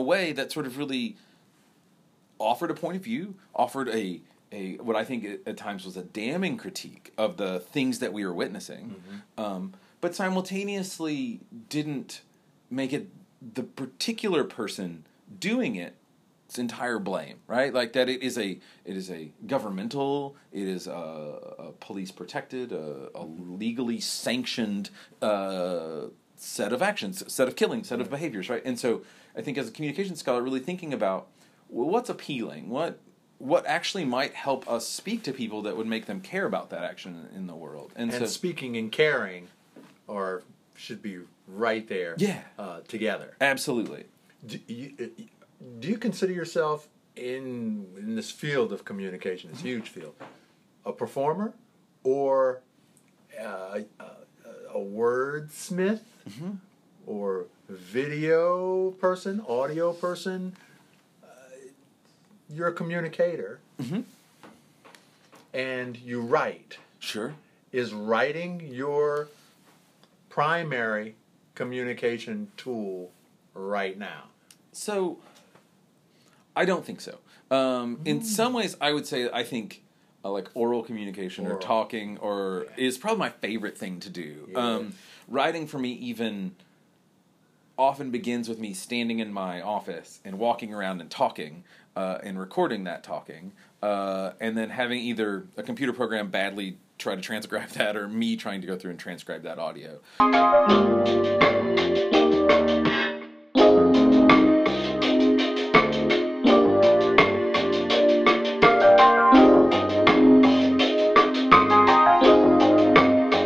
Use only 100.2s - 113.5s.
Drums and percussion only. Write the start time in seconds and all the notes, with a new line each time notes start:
100.33 closed hi-hat
100.69 closed hi-hat
101.06 closed hi-hat
101.24 closed hi-hat
101.41 kick, cross-stick, closed hi-hat
101.77 closed hi-hat
101.95 closed hi-hat
102.13 closed hi-hat
102.32 closed hi-hat
102.49 cross-stick, closed hi-hat
102.68 closed hi-hat
102.85 kick, crash
103.57 closed hi-hat
103.94 closed hi-hat
104.12 closed hi-hat
104.29 kick, cross-stick, closed hi-hat
104.66 open hi-hat
104.84 closed hi-hat
105.02 closed hi-hat
105.20 closed hi-hat
105.39 closed hi-hat
105.56 closed hi-hat
105.74 kick, cross-stick, closed hi-hat
105.92 closed hi-hat
106.10 closed hi-hat
106.47 closed hi-hat
106.83 closed hi-hat
107.01 closed hi-hat
107.18 kick, cross-stick, closed hi-hat
107.54 closed hi-hat
107.73 closed hi-hat
107.90 closed hi-hat
108.09 closed hi-hat
108.26 cross-stick, closed hi-hat
108.45 closed hi-hat
108.62 kick, cross-stick, closed hi-hat
108.80 closed hi-hat
108.98 closed hi-hat
109.35 closed hi-hat
109.72 closed hi-hat
109.89 closed hi-hat
110.07 kick, cross-stick, closed hi-hat
110.43 open hi-hat
110.61 closed hi-hat
110.79 closed hi-hat
110.98 closed hi-hat
111.16 cross-stick, closed hi-hat
111.34 closed hi-hat
111.51 kick, cross-stick, closed hi-hat
111.70 closed hi-hat
111.87 closed hi-hat
112.24 closed hi-hat
112.60 closed hi-hat
112.78 closed hi-hat
112.96 kick, cross-stick, closed hi-hat
113.32 closed hi-hat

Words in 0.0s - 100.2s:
way that sort of really offered a point of view, offered a a what I think at- at times was a damning critique of the things that we were witnessing, um, but simultaneously didn't make it the particular person doing it its entire blame, right? Like that it is a it is a governmental, it is a, a police protected, a, a legally sanctioned uh, set of actions, set of killings, set of behaviors, right? And so I think as a communication scholar, really thinking about well, what's appealing, what what actually might help us speak to people that would make them care about that action in the world, and, and so speaking and caring, or should be right there. Yeah. Uh, together. absolutely. Do you, uh, do you consider yourself in in this field of communication, this huge field, a performer or uh, a, a wordsmith or video person, audio person? Uh, you're a communicator, and you write. Sure. Is writing your primary communication tool right now? So, I don't think so. Um, in some ways, I would say I think uh, like oral communication or talking or is probably my favorite thing to do. Um, writing for me even often begins with me standing in my office and walking around and talking uh, and recording that talking, uh, and then having either a computer program badly try to transcribe that or me trying to go through and transcribe that audio.